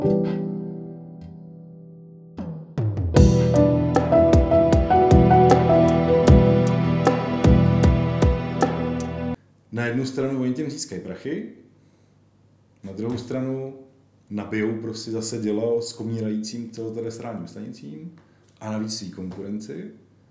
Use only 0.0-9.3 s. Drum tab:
CC |----------------|x---------------|----------------|
HH |----------------|x-x-x-x-x-x-x-x-|x-x-x-x-x-x-x-x-|
SD |----------------|----o-------o---|----o-------o---|
T1 |------------o---|----------------|----------------|
T2 |--------------o-|----------------|----------------|
FT |---------------o|----------------|----------------|
BD |----------------|o-----o-o-o-----|o-----o-o-o-----|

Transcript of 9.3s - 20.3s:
na jednu stranu oni tím získají prachy, na druhou stranu nabijou prostě zase dělo s komírajícím celoterestrálním stanicím a navíc svý konkurenci,